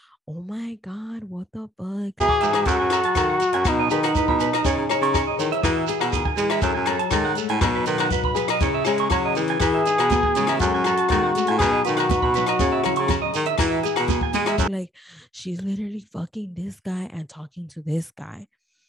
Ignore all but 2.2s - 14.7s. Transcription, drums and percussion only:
2.29 kick medium
2.40 closed hi-hat medium
2.40 shekere medium
2.53 cross-stick medium
2.53 closed hi-hat soft
2.53 low agogo medium
2.65 kick medium
2.65 closed hi-hat soft
2.65 shekere medium
2.90 cross-stick medium
2.90 closed hi-hat soft
2.90 low agogo medium
2.90 shekere medium
3.03 closed hi-hat soft
3.15 kick medium
3.15 cross-stick medium
3.15 closed hi-hat soft
3.15 low agogo medium
3.15 shekere medium
3.40 closed hi-hat soft
3.40 shekere medium
3.53 closed hi-hat soft
3.65 kick medium
3.65 cross-stick medium
3.65 closed hi-hat soft
3.65 low agogo medium
3.65 shekere medium
3.90 closed hi-hat soft
3.90 shekere medium
4.04 cross-stick medium
4.04 closed hi-hat soft
4.04 low agogo medium
4.15 kick medium
4.15 closed hi-hat soft
4.15 shekere medium
4.28 kick medium
4.40 closed hi-hat soft
4.40 shekere medium
4.53 cross-stick medium
4.53 closed hi-hat soft
4.53 low agogo medium
4.65 kick medium
4.65 closed hi-hat soft
4.65 shekere medium
4.89 cross-stick medium
4.89 closed hi-hat soft
4.89 low agogo medium
4.89 shekere medium
5.03 closed hi-hat soft
5.14 kick medium
5.14 cross-stick medium
5.14 closed hi-hat soft
5.14 low agogo medium
5.14 shekere medium
5.39 closed hi-hat soft
5.39 shekere medium
5.52 closed hi-hat soft
5.63 kick medium
5.63 cross-stick medium
5.63 closed hi-hat soft
5.63 low agogo medium
5.63 shekere medium
5.88 closed hi-hat soft
5.88 shekere medium
6.01 cross-stick medium
6.01 closed hi-hat soft
6.01 low agogo medium
6.13 kick medium
6.13 closed hi-hat soft
6.13 shekere medium
6.25 kick medium
6.37 closed hi-hat soft
6.37 shekere medium
6.50 cross-stick medium
6.50 closed hi-hat medium
6.50 low agogo medium
6.62 kick medium
6.62 closed hi-hat soft
6.62 shekere medium
6.86 cross-stick medium
6.86 closed hi-hat medium
6.86 low agogo medium
6.99 closed hi-hat soft
7.11 kick medium
7.11 cross-stick medium
7.11 closed hi-hat soft
7.11 low agogo medium
7.11 shekere medium
7.35 closed hi-hat soft
7.35 shekere medium
7.49 closed hi-hat soft
7.61 kick medium
7.61 cross-stick medium
7.61 closed hi-hat soft
7.61 low agogo medium
7.61 shekere medium
7.86 closed hi-hat soft
7.86 shekere medium
7.98 cross-stick medium
7.98 closed hi-hat soft
7.98 low agogo medium
8.10 kick medium
8.10 closed hi-hat soft
8.10 shekere medium
8.24 kick medium
8.36 closed hi-hat soft
8.36 shekere medium
8.48 cross-stick medium
8.48 closed hi-hat soft
8.48 low agogo medium
8.60 kick medium
8.60 closed hi-hat soft
8.60 shekere medium
8.85 cross-stick medium
8.85 closed hi-hat soft
8.85 low agogo medium
8.85 shekere medium
8.98 closed hi-hat soft
9.10 kick medium
9.10 cross-stick medium
9.10 closed hi-hat soft
9.10 low agogo medium
9.10 shekere medium
9.35 closed hi-hat soft
9.35 shekere medium
9.47 closed hi-hat soft
9.60 kick medium
9.60 cross-stick medium
9.60 closed hi-hat soft
9.60 muted conga soft
9.60 low agogo medium
9.60 shekere medium
9.85 closed hi-hat soft
9.85 shekere medium
9.98 cross-stick medium
9.98 closed hi-hat soft
9.98 low agogo medium
10.09 kick medium
10.09 closed hi-hat soft
10.09 muted conga soft
10.09 high conga medium
10.09 shekere medium
10.23 kick medium
10.35 closed hi-hat soft
10.35 shekere medium
10.47 cross-stick medium
10.47 closed hi-hat medium
10.47 low agogo medium
10.59 kick medium
10.59 closed hi-hat soft
10.59 shekere medium
10.84 cross-stick medium
10.84 closed hi-hat soft
10.84 muted conga soft
10.84 low agogo medium
10.84 shekere medium
10.97 closed hi-hat soft
11.09 kick medium
11.09 cross-stick medium
11.09 closed hi-hat soft
11.09 high conga medium
11.09 low agogo medium
11.09 shekere medium
11.35 closed hi-hat soft
11.35 shekere medium
11.47 closed hi-hat soft
11.59 kick medium
11.59 cross-stick medium
11.59 closed hi-hat medium
11.59 muted conga soft
11.59 low agogo medium
11.59 shekere medium
11.84 closed hi-hat soft
11.84 shekere medium
11.97 cross-stick medium
11.97 closed hi-hat soft
11.97 low agogo medium
12.09 kick medium
12.09 closed hi-hat soft
12.09 muted conga soft
12.09 high conga medium
12.09 shekere medium
12.22 kick medium
12.34 closed hi-hat soft
12.34 shekere medium
12.46 cross-stick medium
12.46 closed hi-hat medium
12.46 low agogo medium
12.59 kick medium
12.59 closed hi-hat soft
12.59 muted conga soft
12.59 high conga soft
12.59 shekere medium
12.84 cross-stick medium
12.84 closed hi-hat soft
12.84 muted conga soft
12.84 low conga soft
12.84 low agogo medium
12.96 closed hi-hat soft
13.08 kick medium
13.08 cross-stick medium
13.08 closed hi-hat soft
13.08 high conga medium
13.08 low conga medium
13.08 low agogo medium
13.08 shekere medium
13.33 closed hi-hat soft
13.33 shekere medium
13.46 closed hi-hat soft
13.58 kick medium
13.58 cross-stick medium
13.58 closed hi-hat soft
13.58 muted conga soft
13.58 low agogo medium
13.58 shekere medium
13.83 closed hi-hat soft
13.83 shekere medium
13.96 cross-stick medium
13.96 closed hi-hat soft
13.96 low agogo medium
14.08 kick medium
14.08 closed hi-hat soft
14.08 muted conga soft
14.08 high conga medium
14.08 shekere medium
14.21 kick medium
14.33 closed hi-hat soft
14.33 high conga medium
14.33 shekere medium
14.46 cross-stick medium
14.46 closed hi-hat soft
14.46 low agogo medium
14.58 kick medium
14.58 closed hi-hat soft
14.58 muted conga soft
14.58 shekere medium

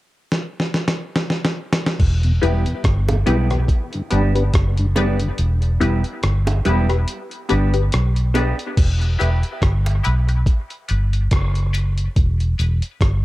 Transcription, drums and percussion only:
0.32 snare medium
0.60 snare medium
0.74 snare medium
0.88 snare medium
1.16 snare medium
1.30 snare medium
1.45 snare medium
1.73 snare loud
1.86 snare medium
2.00 kick medium
2.00 crash medium
2.23 closed hi-hat soft
2.43 closed hi-hat medium
2.66 closed hi-hat medium
2.84 kick loud
2.84 cross-stick loud
2.84 closed hi-hat medium
3.08 closed hi-hat medium
3.08 high bongo medium
3.27 closed hi-hat medium
3.27 low bongo medium
3.50 cross-stick medium
3.50 closed hi-hat soft
3.68 kick loud
3.68 closed hi-hat medium
3.93 closed hi-hat soft
4.11 closed hi-hat medium
4.36 closed hi-hat medium
4.54 kick loud
4.54 cross-stick loud
4.54 closed hi-hat medium
4.77 closed hi-hat medium
4.96 closed hi-hat medium
4.96 high bongo medium
4.96 low bongo medium
5.20 closed hi-hat medium
5.38 closed hi-hat medium
5.62 closed hi-hat soft
5.81 closed hi-hat medium
6.04 closed hi-hat soft
6.23 cross-stick loud
6.23 closed hi-hat medium
6.47 closed hi-hat medium
6.47 high bongo medium
6.65 closed hi-hat medium
6.65 low bongo medium
6.90 cross-stick medium
6.90 closed hi-hat soft
7.08 closed hi-hat medium
7.31 closed hi-hat soft
7.49 closed hi-hat medium
7.74 closed hi-hat soft
7.92 cross-stick loud
7.92 closed hi-hat medium
8.16 closed hi-hat medium
8.35 closed hi-hat medium
8.35 high bongo medium
8.35 low bongo medium
8.59 closed hi-hat medium
8.77 kick loud
8.77 closed hi-hat medium
8.77 crash medium
9.02 closed hi-hat medium
9.21 closed hi-hat medium
9.21 high bongo soft
9.43 closed hi-hat medium
9.62 kick loud
9.62 cross-stick loud
9.62 closed hi-hat medium
9.86 closed hi-hat medium
9.86 high bongo medium
10.04 closed hi-hat medium
10.04 low bongo medium
10.29 closed hi-hat soft
10.46 kick loud
10.46 closed hi-hat medium
10.70 closed hi-hat soft
10.89 closed hi-hat medium
11.13 closed hi-hat medium
11.31 kick loud
11.31 cross-stick loud
11.31 closed hi-hat medium
11.55 closed hi-hat medium
11.75 closed hi-hat medium
11.75 high bongo medium
11.75 low bongo medium
11.98 closed hi-hat medium
12.16 kick loud
12.16 closed hi-hat medium
12.40 closed hi-hat medium
12.60 closed hi-hat medium
12.60 high bongo soft
12.82 closed hi-hat medium
13.01 kick loud
13.01 cross-stick loud
13.01 closed hi-hat medium

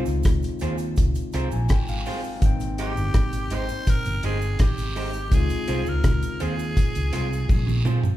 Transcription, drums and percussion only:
0.06 closed hi-hat soft
0.06 cabasa medium
0.23 kick loud
0.23 cross-stick medium
0.23 closed hi-hat medium
0.23 cabasa medium
0.42 closed hi-hat soft
0.42 cabasa soft
0.59 closed hi-hat medium
0.59 cabasa medium
0.78 closed hi-hat soft
0.78 cabasa medium
0.96 kick loud
0.96 closed hi-hat medium
0.96 cabasa medium
1.15 closed hi-hat medium
1.15 cabasa medium
1.32 closed hi-hat medium
1.32 cabasa soft
1.51 cabasa medium
1.69 kick loud
1.69 cross-stick loud
1.69 closed hi-hat medium
1.69 cabasa medium
1.69 long guiro medium
1.88 closed hi-hat soft
1.88 cabasa medium
2.06 open hi-hat medium
2.06 cabasa medium
2.24 cabasa medium
2.42 kick loud
2.42 closed hi-hat medium
2.42 cabasa medium
2.60 closed hi-hat medium
2.60 cabasa medium
2.78 closed hi-hat medium
2.78 cabasa medium
2.97 cabasa medium
3.14 kick loud
3.14 cross-stick loud
3.14 closed hi-hat medium
3.14 cabasa medium
3.33 closed hi-hat medium
3.33 cabasa medium
3.50 closed hi-hat medium
3.50 cabasa soft
3.69 closed hi-hat soft
3.69 cabasa medium
3.86 kick loud
3.86 closed hi-hat loud
3.86 cabasa medium
4.05 closed hi-hat medium
4.05 cabasa medium
4.23 closed hi-hat medium
4.23 cabasa soft
4.42 cabasa medium
4.59 kick loud
4.59 cross-stick loud
4.59 closed hi-hat medium
4.59 cabasa medium
4.59 long guiro medium
4.78 closed hi-hat soft
4.78 cabasa medium
4.96 open hi-hat medium
4.96 cabasa soft
5.13 closed hi-hat soft
5.13 cabasa medium
5.32 kick loud
5.32 closed hi-hat medium
5.32 cabasa medium
5.50 closed hi-hat medium
5.50 cabasa medium
5.68 closed hi-hat medium
5.68 cabasa soft
5.86 cabasa medium
6.04 kick loud
6.04 cross-stick loud
6.04 closed hi-hat medium
6.04 cabasa medium
6.23 closed hi-hat medium
6.23 cabasa medium
6.40 closed hi-hat medium
6.40 cabasa medium
6.59 cabasa medium
6.77 kick loud
6.77 closed hi-hat medium
6.77 cabasa medium
6.95 closed hi-hat medium
6.95 cabasa medium
7.13 closed hi-hat medium
7.13 cabasa soft
7.33 cabasa medium
7.49 kick loud
7.49 high tom medium
7.49 cabasa medium
7.49 long guiro medium
7.67 mid tom medium
7.67 cabasa medium
7.85 mid tom medium
7.85 cabasa medium
8.03 floor tom medium
8.03 cabasa medium

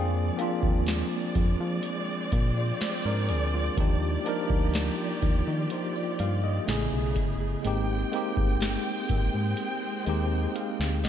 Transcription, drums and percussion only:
0.39 closed hi-hat medium
0.63 kick loud
0.87 snare loud
0.87 closed hi-hat medium
1.35 kick loud
1.35 closed hi-hat medium
1.83 closed hi-hat medium
2.32 kick loud
2.32 closed hi-hat medium
2.81 snare loud
2.81 closed hi-hat medium
3.29 closed hi-hat medium
3.77 kick loud
3.77 closed hi-hat medium
4.26 closed hi-hat medium
4.50 kick loud
4.74 snare loud
4.74 closed hi-hat medium
5.22 kick loud
5.22 closed hi-hat medium
5.70 closed hi-hat medium
6.19 closed hi-hat medium
6.68 snare loud
6.68 closed hi-hat medium
7.16 kick medium
7.16 closed hi-hat medium
7.65 closed hi-hat medium
8.13 closed hi-hat medium
8.37 kick loud
8.61 snare loud
8.61 closed hi-hat medium
9.09 kick loud
9.09 closed hi-hat medium
9.57 closed hi-hat medium
10.06 closed hi-hat medium
10.56 closed hi-hat medium
10.81 snare medium
11.04 snare loud
11.04 closed hi-hat medium

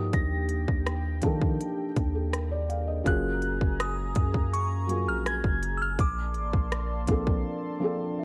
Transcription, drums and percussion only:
0.13 kick loud
0.13 closed hi-hat medium
0.49 closed hi-hat medium
0.68 kick medium
0.86 cross-stick loud
0.86 closed hi-hat medium
1.22 kick medium
1.22 closed hi-hat medium
1.41 kick loud
1.61 closed hi-hat medium
1.96 kick medium
1.96 closed hi-hat medium
2.33 cross-stick loud
2.33 closed hi-hat medium
2.70 closed hi-hat medium
3.06 kick loud
3.06 closed hi-hat medium
3.42 closed hi-hat medium
3.61 kick medium
3.80 cross-stick loud
3.80 closed hi-hat medium
4.15 kick medium
4.15 closed hi-hat medium
4.34 kick loud
4.54 closed hi-hat medium
4.89 closed hi-hat medium
5.26 cross-stick loud
5.26 closed hi-hat medium
5.44 kick medium
5.63 closed hi-hat medium
5.99 kick loud
5.99 closed hi-hat medium
6.34 closed hi-hat medium
6.54 kick medium
6.72 cross-stick loud
6.72 closed hi-hat medium
7.07 kick medium
7.07 closed hi-hat medium
7.27 kick medium

